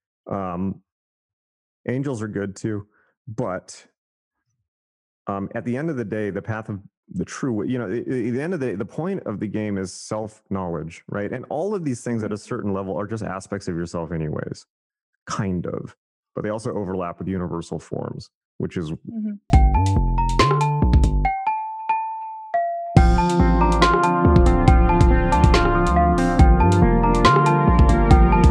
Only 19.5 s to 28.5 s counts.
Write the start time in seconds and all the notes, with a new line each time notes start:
19.54 G1 G5, kick, closed hi-hat
19.75 G2 A5
19.86 closed hi-hat
19.96 F1
20.18 A#5
20.29 closed hi-hat
20.39 D3 C6, snare, closed hi-hat
20.51 cross-stick
20.61 A5, closed hi-hat
20.82 A#1
20.93 G1, kick
21.04 G1, closed hi-hat
21.25 G5
21.46 A5
21.89 A5
22.54 F5
22.96 D1 D3 F3 C4 F4 G5, kick, closed hi-hat, crash
23.18 A5
23.29 closed hi-hat
23.39 A1 C4
23.61 D4 A#5
23.72 closed hi-hat
23.81 F4 C6, snare, closed hi-hat
23.93 cross-stick
24.03 F3 A5, closed hi-hat
24.25 D2
24.36 D1, kick
24.46 D1 C4, closed hi-hat
24.68 D1 F3 G5, kick, closed hi-hat
24.89 A5
25.01 D1, kick, closed hi-hat
25.11 C4
25.32 D2 D4 A5, closed hi-hat
25.43 D1, kick, closed hi-hat
25.54 F4, snare
25.65 cross-stick
25.75 F3
25.86 D2, closed hi-hat
25.96 F5
26.13 D1
26.18 C4, open hi-hat
26.39 G1 F3 G3 F4 A#4 G5, kick, closed hi-hat
26.60 G2 A5
26.72 closed hi-hat
26.82 F1 A#3
27.04 D4 A#5
27.15 closed hi-hat
27.25 D3 F4 C6, snare, closed hi-hat
27.36 cross-stick
27.46 F3 A5, closed hi-hat
27.68 A#1
27.79 G1, kick
27.89 G1 A#3, closed hi-hat
28.11 G1 F3 G5, kick, closed hi-hat
28.32 A5
28.43 G1, kick, closed hi-hat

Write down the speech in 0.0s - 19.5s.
um, angels are good too. But um, at the end of the day, the path of the true, you know, at the end of the day, the point of the game is self knowledge, right? And all of these things at a certain level are just aspects of yourself, anyways, kind of, but they also overlap with universal forms which is mm-hmm.